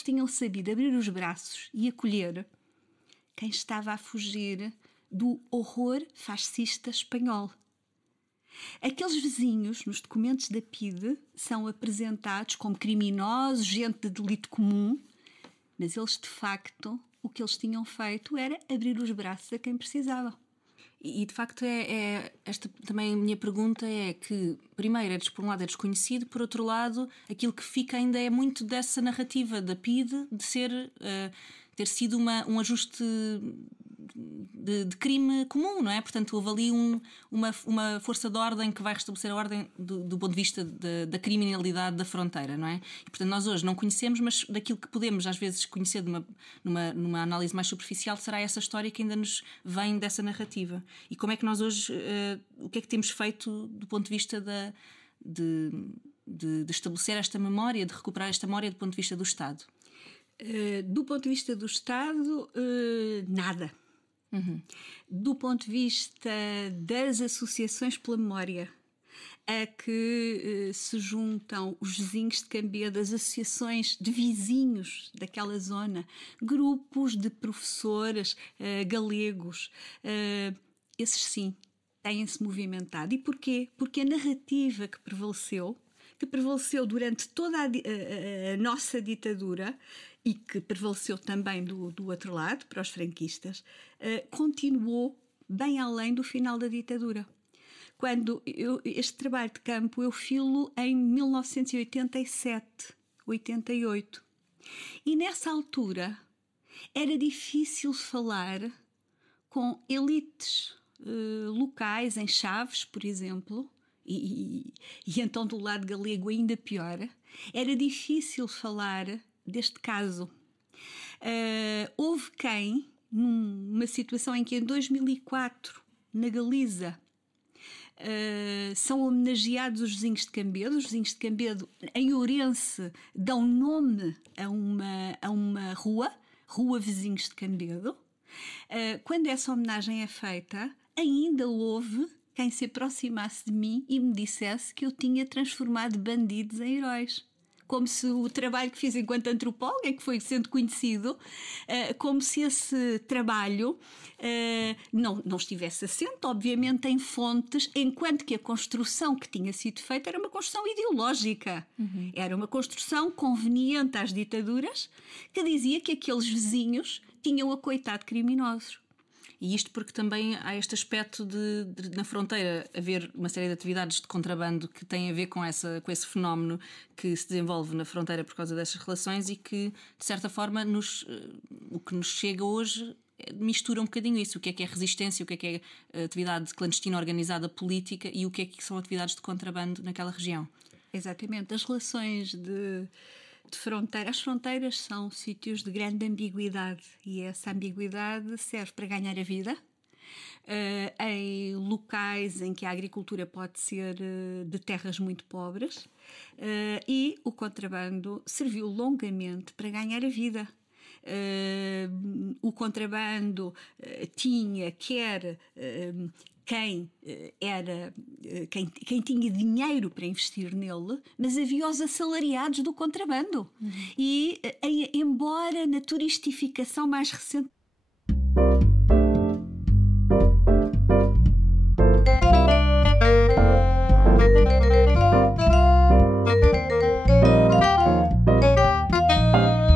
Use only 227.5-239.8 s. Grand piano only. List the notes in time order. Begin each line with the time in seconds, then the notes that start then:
228.36 G3 C4 F4 A#4 D5
228.90 A3 D4 G4 C5 E5
230.10 G3 C4 F4 A#4 D5
230.47 A3 D4 G4 C5 E5
230.89 G3 C4 F4 A#4 D5
231.78 F3 A#3 E4 A4 C5
232.32 G3 C4 F4 A#4 D5
233.37 A#3 E4 A4 D5 F5
234.05 F3 A#3 E4 A4 C5
235.12 G3 C4 F4 A#4 D5
235.90 G3 C4 F4 A#4 D5
237.22 G3 C4 F4 A#4 D#5
237.85 F3 A#3 D#4 G#4 C#5
238.27 G3 C4 F4 A#4 D#5
239.33 G#3 C#4 G4 C5 F5